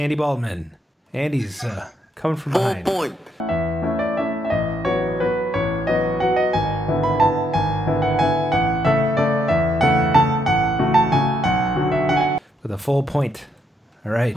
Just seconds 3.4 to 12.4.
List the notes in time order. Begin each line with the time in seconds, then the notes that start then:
3.49 E2 E5
3.82 A3 C#4 E4
3.99 D5
4.17 A3 C#4 E4 E5
4.45 E5
4.50 A1 D#5
4.85 F#3 B3 F#4 C#5
5.20 F#3 B3 F#4 B4
5.54 A1 C#5
5.87 F#3 B3 F#4 D#5
6.20 F#3 B3 F#4 F#5
6.36 D#5
6.53 G#1 G#5
6.88 D3 B3 E4
7.03 B5
7.20 D3 B3 E4 A5
7.54 G#1 G#5
7.87 D3 B3 E4
8.02 F#5
8.19 D3 B3 E4 G#5
8.52 A1 F#5
8.85 C#3 A3 A4 E5
9.17 C#3 A3 A4 D5
9.48 E2 E5
9.81 C#3 A3 A4 F#5
10.14 C#3 A3 A4 A5
10.46 A1 F#5
10.79 C#3 A3 F#4
10.94 A5
11.12 C#3 A3 F#4 G#5
11.44 B1 F#5
11.76 D3 F#3 F#4
11.92 E5
12.09 D3 F#3 F#4 F#5
12.16 G#5
12.21 F#5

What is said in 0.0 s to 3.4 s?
Andy Baldwin. Andy's uh, coming from behind point.